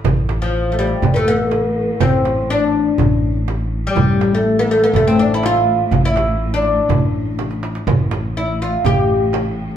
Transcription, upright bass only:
\new Staff \with { instrumentName = "Upright bass" } { \clef bass \time 4/4 \tempo 4 = 123 a,,2 a,,2 | a,,2 a,,2 | a,,2 a,,2 | a,,2 a,,2 |
a,,2 a,,2 | }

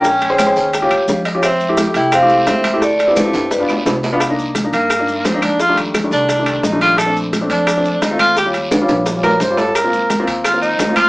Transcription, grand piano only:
\new Staff \with { instrumentName = "Grand piano" } { \time 4/4 \key c \minor \tempo 4 = 173 << { r2. f''8 ees''8 | r1 | r1 | r1 |
r1 | r1 | r1 | r1 | } \\ { r8. <des' aes' c''>16 r16 <des' aes' c''>8. r16 <des' f' g'>4 r8 <des' f' g'>16 | r8. <a e' g'>16 r16 <a e' g'>8. r16 <a e' g'>4 r8 <a e' g'>16 | r8. <c' e' f' g'>16 r16 <c' e' f' g'>8. r16 <b d' f'>4 r8 <b d' f'>16 | r16 <bes d' ees'>8. r16 <bes d' ees'>8. r16 <bes d' ees'>8. r16 <bes d' ees'>8. |
r16 <ees g a d'>8. r16 <ees g a d'>8. r16 <ees g a d'>8. r16 <ees g a d'>8. | r16 <a c' d'>8. r16 <a c' d'>8. r16 <a c' d'>8. r16 <a c' f'>8. | r16 <g des' f'>8. r16 <g des' f'>8. r16 <g des' f'>8. r16 <g des' f'>8. | r16 <bes c' f'>8. r16 <bes c' f'>8. r16 <bes c' f'>8. r16 <bes c' f'>8. | } >> }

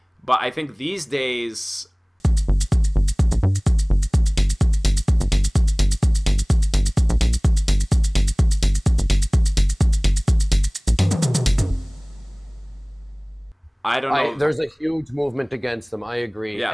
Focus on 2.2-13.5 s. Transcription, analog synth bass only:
\new Staff \with { instrumentName = "Analog synth bass" } { \clef bass \time 4/4 \key g \minor \tempo 4 = 127 r8 g,,16 r8. g,,16 r8 bes,,16 g,16 r8. g,,16 r16 | r8 g,,16 r8. g,,16 r8 g,,16 g,,16 r8. g,,16 r16 | r8 g,,16 r8. g,,16 r8 bes,,16 bes,,16 r8. g,,16 r16 | r8 g,,16 r8. g,,16 r8 g,,16 g,,16 r8. g,,16 r16 |
r8 g,,16 r8. g,,16 r8 bes,,16 g,16 r8. g,,16 r16 | g,,1 | }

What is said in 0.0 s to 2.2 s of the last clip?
but I think these days,